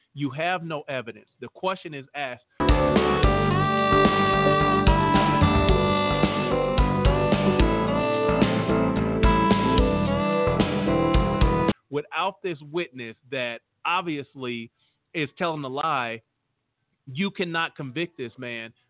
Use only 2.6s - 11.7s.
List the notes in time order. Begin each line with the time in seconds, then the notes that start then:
Already playing: D3 A3 C4 D4 E4 F#4 B4 C5
2.68 D2 F#3 D4 A4, kick, closed hi-hat, tambourine
2.95 D2 F#3 D4 F#4 A4, snare, closed hi-hat, tambourine
3.22 G1 G2 G3 A3 D4 G4 D5, kick, open hi-hat, tambourine
3.36 tambourine
3.50 G4, closed hi-hat, tambourine
3.64 closed hi-hat, tambourine
3.77 closed hi-hat, tambourine
3.91 G1 A3 D4 G4 D5, tambourine
4.05 G1, snare, closed hi-hat, tambourine
4.32 G1, closed hi-hat
4.45 A3 D4 G4 D5
4.59 G1, closed hi-hat, tambourine
4.74 tambourine
4.87 G1 E4 B5, kick, closed hi-hat, tambourine
5.00 A5, tambourine
5.13 G1 G5, snare, tambourine
5.28 E5
5.41 G1 D4 D5, mid tom, tambourine
5.55 floor tom, tambourine
5.68 G1 G2 D3 G3 B3 D4 F#4 A4, kick, closed hi-hat
5.76 B4
5.96 closed hi-hat
6.10 G1
6.23 G1, snare, closed hi-hat
6.50 G1 G3 C4 D4 F#4 B4, closed hi-hat
6.64 closed hi-hat
6.77 G1 B3, kick, closed hi-hat
7.05 G1 D4, kick, closed hi-hat
7.32 G1, snare, closed hi-hat
7.45 G3 D4 F#4 B4
7.59 A1 A2 C3 G3 A3 C4 E4 A4, kick, closed hi-hat
7.87 D4, closed hi-hat
8.00 closed hi-hat
8.14 closed hi-hat
8.28 A1
8.42 A1 C4, snare, closed hi-hat
8.68 A1 G3 C4 E4 A4, closed hi-hat
8.96 A1, closed hi-hat
9.23 A1 E4, kick, closed hi-hat
9.50 A1, snare, closed hi-hat
9.63 G3 C4 E4 A4
9.77 E1 D3 E3 G3 D4 E4 B4, kick, closed hi-hat
10.05 D4, closed hi-hat
10.32 closed hi-hat
10.46 E1
10.60 E1, snare, closed hi-hat
10.86 E1 G3 C4 D4 E4 B4, closed hi-hat
11.14 E1, kick, closed hi-hat
11.41 E1 B3, kick, closed hi-hat
11.68 E1, snare, closed hi-hat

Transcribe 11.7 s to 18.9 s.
without this witness that obviously is telling a lie. You cannot convict this man